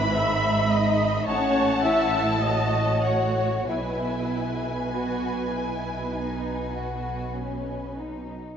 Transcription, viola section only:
Already playing: B4
0.17 E5
0.73 D#5
1.28 C#5
1.85 E5
2.44 D#5
3.06 C#5
3.69 B4

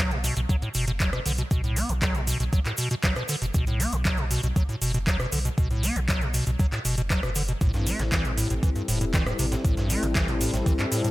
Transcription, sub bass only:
Already playing: B1
0.37 B1
0.75 F#1
1.26 B1
1.51 B1
1.89 B1
2.40 B1
3.42 F#1
3.54 B1
3.93 B1
4.43 B1
4.81 F#1
5.32 B1
5.58 B1
5.96 B1
6.47 B1
6.85 F#1
7.23 F#1
7.61 A1
7.99 A1
8.50 A1
8.88 E1
9.39 A1
9.65 A1
10.03 A1
10.54 A1

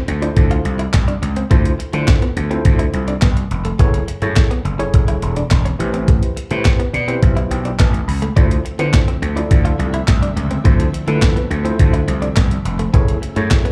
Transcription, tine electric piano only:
0.22 E4 F4 A4 C5
1.50 E4 F4 A4 C5
1.93 E4 F4 A4 C5
2.50 E4 F4 A4 C5
3.79 E4 G#4 A4 C#5
4.22 E4 G#4 A4 C#5
4.79 E4 G#4 A4 C#5
5.79 E4 G4 B4 C5
6.51 E4 G4 B4 C5
6.94 D5
7.08 E4 G4 B4 C5
7.22 E5
7.51 G5
7.79 A5
8.08 B5
8.36 E4 F4 A4 C5
8.79 E4 F4 A4 C5
9.36 E4 F4 A4 D5
10.64 E4 F4 A4 C5
11.07 E4 F4 A4 B4
11.64 E4 F4 A4 C5
12.93 E4 G#4 A4 C#5
13.36 E4 G#4 A4 C#5

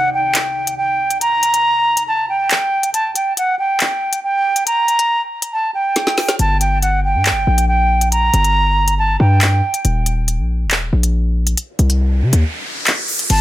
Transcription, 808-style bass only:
6.39 G1
7.15 G2
7.31 G1
7.47 A#1
8.34 G1
9.20 G2
9.85 D#1
10.39 A#1
10.66 D#1
10.93 A#1
11.79 C2
12.22 C3
12.33 D#2
13.30 G1

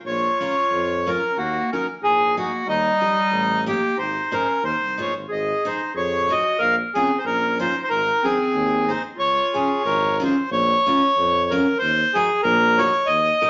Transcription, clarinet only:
0.06 F4
1.09 C#4
1.38 A#3
1.73 C#4
2.02 D#4
2.37 A#3
2.66 G3
3.68 A#3
3.97 D#4
4.34 C#4
4.63 D#4
4.99 F4
5.29 G#4
5.66 D#4
5.95 G#4
6.31 F#4
6.59 A#4
6.96 C4
7.18 D#4
7.25 C#4
7.60 D#4
7.82 D#4
7.88 D#4
8.23 C4
8.87 D#4
9.16 F4

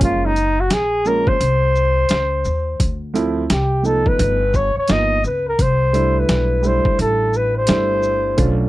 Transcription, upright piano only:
0.00 F3 G#3 A#3 C#4
1.05 F3 G#3 A#3 C#4
3.14 F3 A3 C4 E4
3.83 F3 A3 B3 D#4
4.88 F3 A#3 B3 D#4
5.93 G3 A3 D4 E4
6.62 G3 A3 D4 E4
7.67 G3 A3 D4 E4
8.37 A3 C#4 D4 F4

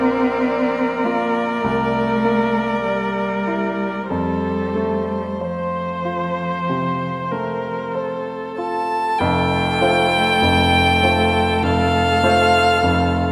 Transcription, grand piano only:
Already playing: A#1 A#3
0.47 D5
1.05 F4
1.64 C2
2.24 A#3
2.86 D5
3.47 E4
4.10 F2
4.75 A3
5.41 C5
6.05 F4
6.69 C3
7.32 A3
7.95 C5
8.58 F4
9.20 F1 F2
9.81 A3 F4 C5
10.42 F1 F2
11.03 A3 F4 C5
11.63 F1 F2
12.23 A3 F4 C5
12.83 F1 F2

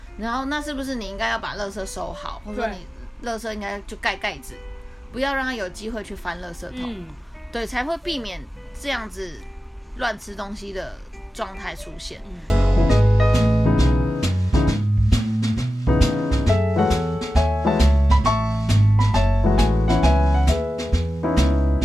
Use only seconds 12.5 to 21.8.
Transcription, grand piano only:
Already playing: G#4 B4 D#5 E5
12.76 C#3 E3 B3 E4
12.90 G#4 B4 D#5
13.20 G#4 B4 D#5
13.65 C#3 E3 B3 D#4
14.54 C#3 E3 B3 D#4
15.87 C#3 E3 B3 D#4
16.48 G#4 A4 E5
16.76 E3 G#3 A3 F#4 A4 C#5 F#5
17.36 C#5 E5 G#5
17.65 E3 G#3 A3 F#4 C#5 E5 A5
18.11 B5
18.26 E5 A5 C#6
18.99 B5
19.14 C#5 E5 A5
19.44 E3 G#3 A3 F#4
19.58 G#5
19.88 E3 B3 C#4 E4 F#5
20.03 B4 E5 G#5
20.34 F#5
20.49 G#4 B4 E5
21.23 B3 C#4 D#4 E4

